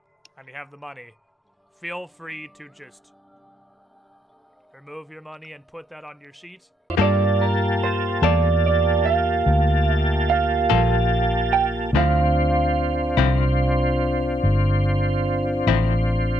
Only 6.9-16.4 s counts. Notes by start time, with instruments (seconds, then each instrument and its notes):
6.97 fingered electric bass G2, clean electric guitar G3 A#3 F4 A4, tonewheel organ A#3 F4 G4 A5
7.01 clean electric guitar D5
7.41 clean electric guitar A#4
7.84 clean electric guitar C5
8.22 fingered electric bass E2, clean electric guitar G3 A#3 F4 A4 D5
8.66 clean electric guitar D5
9.05 clean electric guitar F5
9.46 fingered electric bass D2
9.89 clean electric guitar E5
10.30 clean electric guitar F5
10.70 fingered electric bass A#1, clean electric guitar G3 A#3 F4 A4
11.53 clean electric guitar G5
11.93 fingered electric bass D2, clean electric guitar D3 F3 C4 E4, tonewheel organ C4 D4 F4 C5
11.97 clean electric guitar F5
13.17 fingered electric bass C2, clean electric guitar D3 F3 C4 E4
14.43 fingered electric bass G1
15.67 fingered electric bass A1, clean electric guitar D3 F3 C4 E4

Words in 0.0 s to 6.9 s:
and you have the money, feel free to just remove your money and put that on your sheet,